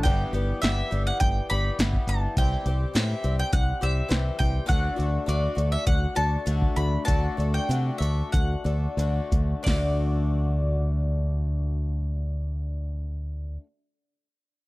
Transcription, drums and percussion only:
0, 0, Header, 1, 2, 480
1, 0, Start_track
1, 0, Tempo, 581395
1, 28, Time_signature, 4, 2, 24, 8
1, 4348, Tempo, 604230
1, 6268, Tempo, 656455
1, 7708, Tempo, 689655
1, 11203, End_track
2, 0, Start_track
2, 0, Title_t, "Drums"
2, 41, Note_on_c, 9, 42, 76
2, 42, Note_on_c, 9, 36, 95
2, 124, Note_off_c, 9, 42, 0
2, 125, Note_off_c, 9, 36, 0
2, 284, Note_on_c, 9, 42, 54
2, 367, Note_off_c, 9, 42, 0
2, 520, Note_on_c, 9, 42, 73
2, 528, Note_on_c, 9, 38, 101
2, 603, Note_off_c, 9, 42, 0
2, 611, Note_off_c, 9, 38, 0
2, 762, Note_on_c, 9, 42, 58
2, 845, Note_off_c, 9, 42, 0
2, 997, Note_on_c, 9, 42, 84
2, 998, Note_on_c, 9, 36, 102
2, 1079, Note_off_c, 9, 42, 0
2, 1081, Note_off_c, 9, 36, 0
2, 1239, Note_on_c, 9, 42, 56
2, 1321, Note_off_c, 9, 42, 0
2, 1477, Note_on_c, 9, 42, 78
2, 1485, Note_on_c, 9, 38, 95
2, 1560, Note_off_c, 9, 42, 0
2, 1568, Note_off_c, 9, 38, 0
2, 1595, Note_on_c, 9, 36, 64
2, 1678, Note_off_c, 9, 36, 0
2, 1715, Note_on_c, 9, 42, 56
2, 1798, Note_off_c, 9, 42, 0
2, 1955, Note_on_c, 9, 36, 102
2, 1956, Note_on_c, 9, 42, 77
2, 2037, Note_off_c, 9, 36, 0
2, 2039, Note_off_c, 9, 42, 0
2, 2194, Note_on_c, 9, 42, 60
2, 2277, Note_off_c, 9, 42, 0
2, 2437, Note_on_c, 9, 42, 73
2, 2445, Note_on_c, 9, 38, 105
2, 2519, Note_off_c, 9, 42, 0
2, 2528, Note_off_c, 9, 38, 0
2, 2675, Note_on_c, 9, 42, 56
2, 2757, Note_off_c, 9, 42, 0
2, 2911, Note_on_c, 9, 42, 76
2, 2914, Note_on_c, 9, 36, 105
2, 2993, Note_off_c, 9, 42, 0
2, 2997, Note_off_c, 9, 36, 0
2, 3155, Note_on_c, 9, 42, 51
2, 3237, Note_off_c, 9, 42, 0
2, 3388, Note_on_c, 9, 42, 68
2, 3396, Note_on_c, 9, 38, 93
2, 3470, Note_off_c, 9, 42, 0
2, 3479, Note_off_c, 9, 38, 0
2, 3633, Note_on_c, 9, 36, 73
2, 3635, Note_on_c, 9, 42, 48
2, 3716, Note_off_c, 9, 36, 0
2, 3717, Note_off_c, 9, 42, 0
2, 3876, Note_on_c, 9, 36, 98
2, 3878, Note_on_c, 9, 42, 66
2, 3958, Note_off_c, 9, 36, 0
2, 3961, Note_off_c, 9, 42, 0
2, 4126, Note_on_c, 9, 42, 52
2, 4209, Note_off_c, 9, 42, 0
2, 4365, Note_on_c, 9, 42, 73
2, 4444, Note_off_c, 9, 42, 0
2, 4599, Note_on_c, 9, 42, 54
2, 4678, Note_off_c, 9, 42, 0
2, 4825, Note_on_c, 9, 42, 76
2, 4826, Note_on_c, 9, 36, 99
2, 4904, Note_off_c, 9, 42, 0
2, 4905, Note_off_c, 9, 36, 0
2, 5065, Note_on_c, 9, 42, 53
2, 5144, Note_off_c, 9, 42, 0
2, 5303, Note_on_c, 9, 42, 78
2, 5382, Note_off_c, 9, 42, 0
2, 5422, Note_on_c, 9, 36, 65
2, 5501, Note_off_c, 9, 36, 0
2, 5546, Note_on_c, 9, 42, 54
2, 5625, Note_off_c, 9, 42, 0
2, 5788, Note_on_c, 9, 36, 96
2, 5790, Note_on_c, 9, 42, 80
2, 5867, Note_off_c, 9, 36, 0
2, 5869, Note_off_c, 9, 42, 0
2, 6043, Note_on_c, 9, 42, 61
2, 6122, Note_off_c, 9, 42, 0
2, 6287, Note_on_c, 9, 42, 80
2, 6360, Note_off_c, 9, 42, 0
2, 6516, Note_on_c, 9, 42, 55
2, 6589, Note_off_c, 9, 42, 0
2, 6746, Note_on_c, 9, 36, 95
2, 6747, Note_on_c, 9, 42, 73
2, 6819, Note_off_c, 9, 36, 0
2, 6820, Note_off_c, 9, 42, 0
2, 6983, Note_on_c, 9, 42, 50
2, 7056, Note_off_c, 9, 42, 0
2, 7223, Note_on_c, 9, 42, 67
2, 7296, Note_off_c, 9, 42, 0
2, 7466, Note_on_c, 9, 36, 67
2, 7467, Note_on_c, 9, 42, 49
2, 7539, Note_off_c, 9, 36, 0
2, 7540, Note_off_c, 9, 42, 0
2, 7716, Note_on_c, 9, 36, 83
2, 7716, Note_on_c, 9, 49, 75
2, 7723, Note_on_c, 9, 38, 87
2, 7785, Note_off_c, 9, 36, 0
2, 7786, Note_off_c, 9, 49, 0
2, 7793, Note_off_c, 9, 38, 0
2, 11203, End_track
0, 0, End_of_file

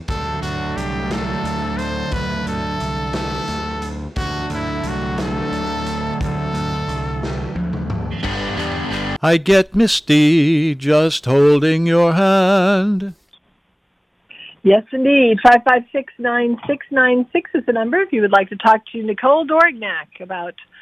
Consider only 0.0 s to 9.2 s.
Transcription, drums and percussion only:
0, 0, Header, 1, 2, 480
1, 0, Start_track
1, 0, Tempo, 679502
1, 63, Time_signature, 6, 3, 24, 8
1, 6473, End_track
2, 0, Start_track
2, 0, Title_t, "Drums"
2, 57, Note_on_c, 9, 42, 81
2, 62, Note_on_c, 9, 36, 108
2, 128, Note_off_c, 9, 42, 0
2, 132, Note_off_c, 9, 36, 0
2, 302, Note_on_c, 9, 42, 66
2, 373, Note_off_c, 9, 42, 0
2, 548, Note_on_c, 9, 42, 64
2, 619, Note_off_c, 9, 42, 0
2, 782, Note_on_c, 9, 42, 85
2, 787, Note_on_c, 9, 38, 109
2, 853, Note_off_c, 9, 42, 0
2, 857, Note_off_c, 9, 38, 0
2, 1025, Note_on_c, 9, 42, 66
2, 1096, Note_off_c, 9, 42, 0
2, 1262, Note_on_c, 9, 42, 64
2, 1332, Note_off_c, 9, 42, 0
2, 1494, Note_on_c, 9, 42, 79
2, 1501, Note_on_c, 9, 36, 106
2, 1564, Note_off_c, 9, 42, 0
2, 1571, Note_off_c, 9, 36, 0
2, 1743, Note_on_c, 9, 42, 61
2, 1813, Note_off_c, 9, 42, 0
2, 1979, Note_on_c, 9, 42, 56
2, 2050, Note_off_c, 9, 42, 0
2, 2212, Note_on_c, 9, 42, 74
2, 2217, Note_on_c, 9, 38, 109
2, 2283, Note_off_c, 9, 42, 0
2, 2288, Note_off_c, 9, 38, 0
2, 2456, Note_on_c, 9, 42, 61
2, 2527, Note_off_c, 9, 42, 0
2, 2698, Note_on_c, 9, 42, 57
2, 2768, Note_off_c, 9, 42, 0
2, 2939, Note_on_c, 9, 42, 85
2, 2944, Note_on_c, 9, 36, 104
2, 3009, Note_off_c, 9, 42, 0
2, 3014, Note_off_c, 9, 36, 0
2, 3178, Note_on_c, 9, 42, 54
2, 3248, Note_off_c, 9, 42, 0
2, 3416, Note_on_c, 9, 42, 61
2, 3486, Note_off_c, 9, 42, 0
2, 3658, Note_on_c, 9, 42, 81
2, 3663, Note_on_c, 9, 38, 106
2, 3728, Note_off_c, 9, 42, 0
2, 3733, Note_off_c, 9, 38, 0
2, 3904, Note_on_c, 9, 42, 66
2, 3975, Note_off_c, 9, 42, 0
2, 4143, Note_on_c, 9, 42, 64
2, 4213, Note_off_c, 9, 42, 0
2, 4386, Note_on_c, 9, 36, 113
2, 4386, Note_on_c, 9, 42, 89
2, 4456, Note_off_c, 9, 36, 0
2, 4456, Note_off_c, 9, 42, 0
2, 4625, Note_on_c, 9, 42, 63
2, 4695, Note_off_c, 9, 42, 0
2, 4868, Note_on_c, 9, 42, 63
2, 4939, Note_off_c, 9, 42, 0
2, 5109, Note_on_c, 9, 38, 62
2, 5179, Note_off_c, 9, 38, 0
2, 5339, Note_on_c, 9, 48, 73
2, 5410, Note_off_c, 9, 48, 0
2, 5461, Note_on_c, 9, 47, 67
2, 5532, Note_off_c, 9, 47, 0
2, 5580, Note_on_c, 9, 45, 91
2, 5650, Note_off_c, 9, 45, 0
2, 5823, Note_on_c, 9, 49, 106
2, 5825, Note_on_c, 9, 36, 106
2, 5894, Note_off_c, 9, 49, 0
2, 5895, Note_off_c, 9, 36, 0
2, 6071, Note_on_c, 9, 42, 64
2, 6142, Note_off_c, 9, 42, 0
2, 6308, Note_on_c, 9, 42, 66
2, 6379, Note_off_c, 9, 42, 0
2, 6473, End_track
0, 0, End_of_file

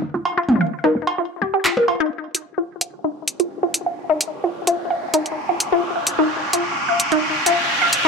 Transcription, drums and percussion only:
0, 0, Header, 1, 3, 480
1, 0, Start_track
1, 0, Tempo, 465116
1, 262, Time_signature, 4, 2, 24, 8
1, 8335, End_track
2, 0, Start_track
2, 0, Title_t, "Percussion blips"
2, 867, Note_on_c, 9, 61, 46
2, 970, Note_off_c, 9, 61, 0
2, 1827, Note_on_c, 9, 61, 72
2, 1930, Note_off_c, 9, 61, 0
2, 8335, End_track
3, 0, Start_track
3, 0, Title_t, "Drums"
3, 262, Note_on_c, 9, 56, 65
3, 365, Note_off_c, 9, 56, 0
3, 502, Note_on_c, 9, 47, 78
3, 605, Note_off_c, 9, 47, 0
3, 1107, Note_on_c, 9, 56, 63
3, 1210, Note_off_c, 9, 56, 0
3, 1701, Note_on_c, 9, 39, 99
3, 1805, Note_off_c, 9, 39, 0
3, 1941, Note_on_c, 9, 56, 65
3, 2044, Note_off_c, 9, 56, 0
3, 2421, Note_on_c, 9, 42, 86
3, 2524, Note_off_c, 9, 42, 0
3, 2901, Note_on_c, 9, 42, 88
3, 3004, Note_off_c, 9, 42, 0
3, 3381, Note_on_c, 9, 42, 90
3, 3484, Note_off_c, 9, 42, 0
3, 3506, Note_on_c, 9, 42, 34
3, 3610, Note_off_c, 9, 42, 0
3, 3861, Note_on_c, 9, 42, 87
3, 3964, Note_off_c, 9, 42, 0
3, 4341, Note_on_c, 9, 42, 95
3, 4445, Note_off_c, 9, 42, 0
3, 4822, Note_on_c, 9, 42, 92
3, 4925, Note_off_c, 9, 42, 0
3, 5302, Note_on_c, 9, 42, 96
3, 5405, Note_off_c, 9, 42, 0
3, 5427, Note_on_c, 9, 42, 37
3, 5530, Note_off_c, 9, 42, 0
3, 5781, Note_on_c, 9, 42, 91
3, 5885, Note_off_c, 9, 42, 0
3, 6261, Note_on_c, 9, 42, 94
3, 6365, Note_off_c, 9, 42, 0
3, 6741, Note_on_c, 9, 42, 96
3, 6845, Note_off_c, 9, 42, 0
3, 7221, Note_on_c, 9, 42, 99
3, 7324, Note_off_c, 9, 42, 0
3, 7346, Note_on_c, 9, 42, 37
3, 7449, Note_off_c, 9, 42, 0
3, 7701, Note_on_c, 9, 42, 92
3, 7804, Note_off_c, 9, 42, 0
3, 8181, Note_on_c, 9, 42, 94
3, 8284, Note_off_c, 9, 42, 0
3, 8335, End_track
0, 0, End_of_file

